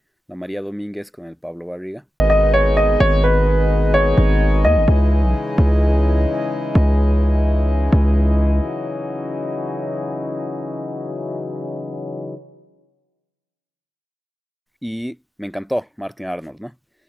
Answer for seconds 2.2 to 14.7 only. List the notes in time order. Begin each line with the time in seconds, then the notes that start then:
Already playing: G#1 B2 D#3 G#3 D#4
2.30 D#5
2.54 C#5
2.77 D#5
3.00 G#1 C#5
3.24 B4
3.94 C#5
4.17 G#1
4.64 D#2 D#5
4.76 G#1
4.88 C#2 C#3 E3 G#3 D#4
5.23 B1
5.58 C#2
6.75 C#2
7.92 C#2
8.63 F#3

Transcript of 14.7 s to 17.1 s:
Y me encantó Martin Arnold, ¿no?